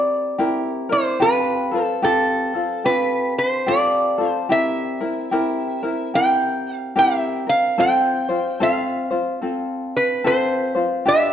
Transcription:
Already playing: ukulele C4 E4 G4 A#4, resonator guitar played with a steel bar D5
0.38 ukulele C4 E4 G4 A#4
0.89 ukulele C4 E4 A#4, resonator guitar played with a steel bar C5
1.20 ukulele C4 F4 G4 A4, resonator guitar played with a steel bar B4
1.72 ukulele C4 F4 A4
1.83 resonator guitar played with a steel bar A4
2.02 ukulele C4 F4 G4 A4, resonator guitar played with a steel bar A4
2.54 ukulele C4 F4 A4
2.84 ukulele C4 F4 G4 A4, resonator guitar played with a steel bar B4
3.38 resonator guitar played with a steel bar C5
3.66 ukulele C4 F4 G4 A4, resonator guitar played with a steel bar D5
4.18 ukulele C4 F4 A4
4.29 resonator guitar played with a steel bar C5
4.49 ukulele C4 E4 G4 A#4, resonator guitar played with a steel bar E5
5.01 ukulele C4 E4 A#4
5.31 ukulele C4 E4 G4 A#4
5.83 ukulele C4 E4 A#4
6.14 ukulele C4 E4 G4 A#4, resonator guitar played with a steel bar G5
6.76 resonator guitar played with a steel bar F5
6.96 ukulele C4 E4 G4 A#4, resonator guitar played with a steel bar E5
7.47 ukulele C4 A#4, resonator guitar played with a steel bar F5
7.78 ukulele C4 F4 A4 C5, resonator guitar played with a steel bar G5
8.29 ukulele C4 F4 C5
8.60 ukulele C4 F4 A4 C5, resonator guitar played with a steel bar F5
9.11 ukulele C4 F4 C5
9.42 ukulele C4 F4 A4
9.97 resonator guitar played with a steel bar B4
10.24 ukulele C4 F4 A4 C5, resonator guitar played with a steel bar C5
10.75 ukulele C4 F4 C5
11.06 ukulele D4 F4 G4 B4, resonator guitar played with a steel bar E5

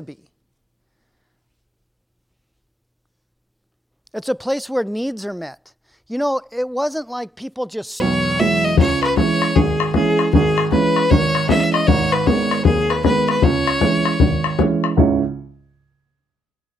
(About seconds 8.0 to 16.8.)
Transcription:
Already playing: upright piano E1
8.00 upright piano B1, fiddle C#5
8.39 upright piano E3 F#3 G#3, fiddle E5
8.64 fiddle D#5
8.77 upright piano C#2, fiddle C#5, bodhran
9.03 fiddle B4, bodhran
9.17 upright piano E3 G#3 C#4, fiddle C#5, bodhran
9.42 bodhran
9.56 upright piano G#1, fiddle G#4, bodhran
9.68 bodhran
9.80 bodhran
9.94 upright piano E3 G#3 C#4, fiddle G#4, bodhran
10.19 bodhran
10.33 upright piano G#1, fiddle G#4, bodhran
10.58 bodhran
10.72 upright piano E3 G#3 C#4, fiddle B4, bodhran
10.96 bodhran
11.10 upright piano G#1, fiddle C#5, bodhran
11.23 bodhran
11.35 bodhran
11.49 upright piano E3 G#3 C#4, fiddle E5, bodhran
11.73 fiddle D#5, bodhran
11.87 upright piano G#1 G#2, fiddle C#5, bodhran
12.12 fiddle B4, bodhran
12.26 upright piano D#3 G#3 B3, fiddle C#5, bodhran
12.51 bodhran
12.65 upright piano D#2, fiddle G#4, bodhran
12.78 bodhran
12.90 fiddle B4, bodhran
13.04 upright piano D#3 G#3 B3, fiddle B4, bodhran
13.29 fiddle B4, bodhran
13.42 upright piano C#2, fiddle C#5, bodhran
13.67 bodhran
13.81 upright piano E3 G#3 C#4, bodhran
14.05 bodhran
14.20 upright piano G#1, bodhran
14.32 bodhran
14.44 bodhran
14.59 upright piano E3 G#3 C#4, bodhran
14.84 bodhran
14.97 upright piano C#2 G#2 C#3 G#3 E4 C#5, bodhran

